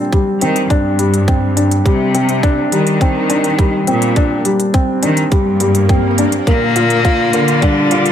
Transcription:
Already playing: felt piano G3 C4 D4
0.13 felt piano G3, kick, closed hi-hat
0.41 cello section D#3, felt piano C4, closed hi-hat
0.56 closed hi-hat
0.70 cello section G2, felt piano D4, kick, closed hi-hat
0.99 felt piano G3, closed hi-hat
1.14 closed hi-hat
1.28 felt piano C4, kick, closed hi-hat
1.57 felt piano D4, closed hi-hat
1.71 closed hi-hat
1.86 cello section C3, felt piano G3, kick, closed hi-hat
2.14 felt piano C4, closed hi-hat
2.29 closed hi-hat
2.43 felt piano D4, kick, closed hi-hat
2.72 cello section D#3, felt piano G3, closed hi-hat
2.87 closed hi-hat
3.01 felt piano C4, kick, closed hi-hat
3.30 felt piano D4, closed hi-hat
3.44 closed hi-hat
3.59 felt piano G3, kick, closed hi-hat
3.87 cello section A#2, felt piano C4, closed hi-hat
4.02 closed hi-hat
4.16 felt piano D4, kick, closed hi-hat
4.45 felt piano G3, closed hi-hat
4.60 closed hi-hat
4.74 felt piano C4, kick, closed hi-hat
5.03 cello section D#3, felt piano D4, closed hi-hat
5.17 closed hi-hat
5.32 cello section G2, felt piano G3, kick, closed hi-hat, swell
5.60 felt piano G3, closed hi-hat
5.75 closed hi-hat
5.89 felt piano C4, kick, closed hi-hat
6.18 felt piano D4, closed hi-hat
6.32 closed hi-hat
6.47 cello section A#2, string quartet D3, cello A#3, felt piano A#3, kick, closed hi-hat
6.75 string quartet A#2, felt piano F4, closed hi-hat
6.80 string quartet F4
6.90 closed hi-hat
7.05 felt piano F4, kick, closed hi-hat
7.33 cello section D3, felt piano A#3, closed hi-hat
7.41 string quartet D5
7.48 closed hi-hat
7.62 cello G3, felt piano D4, kick, closed hi-hat
7.91 felt piano F4, closed hi-hat
8.06 closed hi-hat

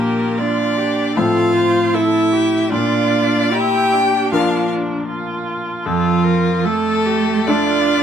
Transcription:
Already playing: grand piano A#2 F3 D4 A#4, cello A#3, viola G4, violin A#4
0.38 cello D4, viola F4, violin D5
0.77 viola G4
1.15 grand piano A2 F3 C4 C5, cello F4, viola A4, violin F5
1.55 viola C5
1.94 cello E4, viola A4, violin E5
2.32 viola G4
2.70 grand piano A#2, cello D4, viola F4, violin D5
3.52 viola E4, cello G4, violin G5
3.93 viola D4
4.32 grand piano F3 D4 A#4, cello F4, violin F5
5.08 viola F4
5.86 grand piano F2, cello F3, violin F4, viola A4
6.24 viola A#4
6.64 cello A3, viola A4, violin A4
7.05 viola G4
7.47 grand piano A3 D4 A4, cello D4, viola F4, violin D5

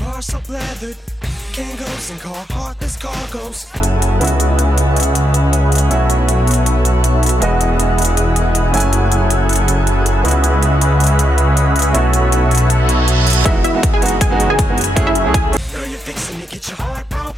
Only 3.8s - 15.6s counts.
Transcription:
Already playing: detuned saw bass F#1, supersaw synth F#3 E4 G#4 A4 F#5, grand piano A3 C#4 E4 G#5
3.83 closed hi-hat
4.02 closed hi-hat
4.19 detuned saw bass C#2, grand piano B3 E4 F#4, supersaw synth C#4 G#4 B4 D#5 E5 F#5, closed hi-hat
4.24 closed hi-hat
4.27 closed hi-hat
4.40 closed hi-hat
4.59 closed hi-hat
4.78 closed hi-hat
4.96 closed hi-hat
5.00 closed hi-hat
5.03 closed hi-hat
5.15 closed hi-hat
5.34 closed hi-hat
5.53 closed hi-hat
5.72 closed hi-hat
5.75 closed hi-hat
5.78 closed hi-hat
5.89 detuned saw bass B1, grand piano A3 C#4 E4, supersaw synth B3 F#4 A4 C#5 E5, closed hi-hat
5.93 grand piano F#4
6.10 closed hi-hat
6.29 closed hi-hat
6.47 closed hi-hat
6.51 closed hi-hat
6.54 closed hi-hat
6.66 closed hi-hat
6.85 closed hi-hat
7.04 closed hi-hat
7.23 closed hi-hat
7.26 closed hi-hat
7.29 closed hi-hat
7.40 detuned saw bass E1, supersaw synth E3 E4 G#4 D#5 F#5, grand piano G#3 B3 D#5, closed hi-hat
7.44 grand piano F#4
7.61 closed hi-hat
7.80 closed hi-hat
7.98 closed hi-hat
8.02 closed hi-hat
8.05 closed hi-hat
8.17 closed hi-hat
8.36 closed hi-hat
8.55 closed hi-hat
8.72 detuned saw bass F#1, supersaw synth F#3 E4 G#4 A4 F#5, grand piano A3 C#4 E4 G#5, closed hi-hat
8.77 closed hi-hat
8.80 closed hi-hat
8.93 closed hi-hat
9.12 closed hi-hat
9.30 closed hi-hat
9.49 closed hi-hat
9.53 closed hi-hat
9.56 closed hi-hat
9.68 closed hi-hat
9.87 closed hi-hat
10.06 closed hi-hat
10.23 detuned saw bass C#2, grand piano B3 E4, supersaw synth C#4 G#4 B4 D#5 E5 F#5, closed hi-hat
10.27 grand piano F#4, closed hi-hat
10.31 closed hi-hat
10.44 closed hi-hat
10.63 closed hi-hat
10.81 closed hi-hat
11.00 closed hi-hat
11.04 closed hi-hat
11.06 closed hi-hat
11.19 closed hi-hat
11.38 closed hi-hat
11.57 closed hi-hat
11.76 closed hi-hat
11.79 closed hi-hat
11.82 closed hi-hat
11.93 detuned saw bass B1, grand piano A3 C#4 E4, supersaw synth B3 F#4 A4 C#5 E5, closed hi-hat
11.97 grand piano F#4
12.13 closed hi-hat
12.32 closed hi-hat
12.51 closed hi-hat
12.55 closed hi-hat
12.57 closed hi-hat
12.70 closed hi-hat, reverse cymbal
12.89 closed hi-hat
13.08 closed hi-hat
13.27 closed hi-hat
13.30 closed hi-hat
13.33 closed hi-hat
13.44 detuned saw bass E1, supersaw synth E3 B3 F#4 G#4 D#5, grand piano G#3 B3 D#4 F#4, synth pluck E4 E5, kick, closed hi-hat
13.64 supersaw synth E3 B3 F#4 G#4 D#5, synth pluck E4 E5, closed hi-hat
13.74 grand piano G#3 B3 D#4 F#4
13.83 supersaw synth E3 B3 F#4 G#4 D#5, kick, closed hi-hat
13.94 synth pluck G#4 G#5
14.01 detuned saw bass F#1, grand piano G#3 B3 D#4 F#4, closed hi-hat
14.06 closed hi-hat
14.08 closed hi-hat
14.21 synth pluck G#4 G#5, kick, closed hi-hat
14.30 grand piano G#3 B3 D#4 F#4
14.40 supersaw synth E3 B3 F#4 G#4 C#5, closed hi-hat
14.49 grand piano G#3 B3 D#4, synth pluck G#4 G#5
14.59 kick, closed hi-hat
14.68 grand piano G#3 B3 D#4 F#4
14.78 detuned saw bass F#1, closed hi-hat
14.81 closed hi-hat
14.84 closed hi-hat
14.96 supersaw synth F#3 C#4 G#4 A4 E5, grand piano A3 C#4 E4 G#4, kick, closed hi-hat
15.07 synth pluck E4 E5
15.15 supersaw synth F#3 C#4 G#4 A4 E5, closed hi-hat
15.25 detuned saw bass C#2, grand piano A3 C#4 E4 G#4
15.34 supersaw synth F#3 C#4 G#4 A4 E5, synth pluck G#4 G#5, kick, closed hi-hat
15.52 detuned saw bass G#1, grand piano A3 C#4 E4, closed hi-hat

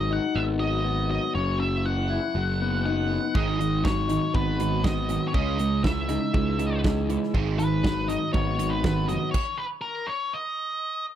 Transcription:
Already playing: picked electric bass G#1, clean electric guitar G#2 D#3 F#3, lead electric guitar D#5
0.11 clean electric guitar D#4, lead electric guitar F#5
0.35 picked electric bass G#1, clean electric guitar B3, lead electric guitar E5
0.59 clean electric guitar F#3, lead electric guitar D#5
0.84 clean electric guitar B3
1.10 clean electric guitar F#3, lead electric guitar D#5
1.35 picked electric bass F#1, clean electric guitar F#2, lead electric guitar C#5
1.59 clean electric guitar C#3, lead electric guitar E5
1.85 clean electric guitar E3, lead electric guitar F#5
2.10 clean electric guitar E4
2.35 picked electric bass F#1, clean electric guitar F#3
2.62 clean electric guitar B3
2.85 clean electric guitar D#4, lead electric guitar F#5
3.10 clean electric guitar B3
3.34 picked electric bass G#1, clean electric guitar G#2, overdriven electric guitar G#2 D#3 G#3, lead electric guitar D#5, kick
3.58 overdriven electric guitar G#2 D#3, clean electric guitar D#3, closed hi-hat
3.84 overdriven electric guitar G#2 D#3, clean electric guitar F#3, lead electric guitar C#5, kick, snare
4.09 overdriven electric guitar G#2 D#3, clean electric guitar D#4, closed hi-hat
4.34 picked electric bass G#1, overdriven electric guitar G#2 D#3, clean electric guitar B3, lead electric guitar B4, kick
4.59 overdriven electric guitar G#2 D#3, clean electric guitar F#3, closed hi-hat
4.84 overdriven electric guitar G#2 D#3, clean electric guitar B3, lead electric guitar D#5, kick, snare
5.08 overdriven electric guitar G#2 D#3, clean electric guitar F#3, closed hi-hat
5.28 lead electric guitar C#5
5.32 picked electric bass C#2, clean electric guitar C#3, overdriven electric guitar C#3 G#3 C#4, lead electric guitar D#5, kick
5.59 clean electric guitar C#3, overdriven electric guitar C#3 G#3, closed hi-hat
5.83 overdriven electric guitar C#3 G#3, clean electric guitar E3, lead electric guitar E5, kick, snare
6.08 overdriven electric guitar C#3 G#3, clean electric guitar D#4, closed hi-hat
6.34 picked electric bass C#2, overdriven electric guitar C#3 G#3, clean electric guitar G#3, kick
6.59 overdriven electric guitar C#3 G#3, clean electric guitar E3, closed hi-hat
6.84 overdriven electric guitar C#3 G#3, clean electric guitar G#3, kick, snare
7.09 overdriven electric guitar C#3 G#3, clean electric guitar E3, closed hi-hat
7.23 snare
7.34 picked electric bass G#1, clean electric guitar G#2, overdriven electric guitar G#2 D#3 G#3, kick
7.58 overdriven electric guitar G#2 D#3, clean electric guitar D#3, lead electric guitar B4, closed hi-hat
7.83 overdriven electric guitar G#2 D#3, clean electric guitar F#3, kick, snare
8.08 overdriven electric guitar G#2 D#3, clean electric guitar D#4, lead electric guitar D#5, closed hi-hat
8.33 picked electric bass G#1, overdriven electric guitar G#2 D#3, clean electric guitar B3, lead electric guitar C#5, kick
8.58 overdriven electric guitar G#2 D#3, clean electric guitar F#3, closed hi-hat
8.70 lead electric guitar B4
8.83 overdriven electric guitar G#2 D#3, clean electric guitar B3, kick, snare
9.08 overdriven electric guitar G#2 D#3, clean electric guitar F#3, lead electric guitar D#5, closed hi-hat
9.31 lead electric guitar C#5, kick, crash
9.58 lead electric guitar B4
9.81 lead electric guitar A#4
10.07 lead electric guitar C#5
10.33 lead electric guitar D#5

